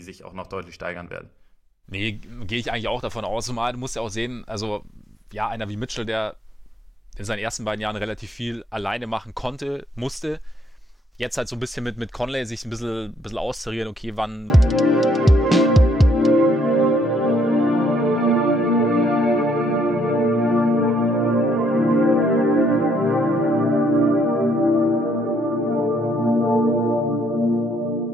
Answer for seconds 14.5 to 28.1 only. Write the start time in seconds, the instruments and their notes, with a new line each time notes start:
Already playing: ambient pad A#3 D4 E4 G4 C5
14.54 kick, closed hi-hat
14.62 closed hi-hat
14.70 closed hi-hat
14.79 closed hi-hat
15.03 closed hi-hat
15.15 closed hi-hat
15.27 kick, closed hi-hat
15.52 snare, closed hi-hat
15.76 kick, closed hi-hat
16.00 kick, closed hi-hat
16.25 closed hi-hat
16.49 ambient pad A#3 F4 A4 D5
20.39 ambient pad D4 E4 G4 C5
22.35 ambient pad D5
24.30 ambient pad A#3 D4 F4 A4 D5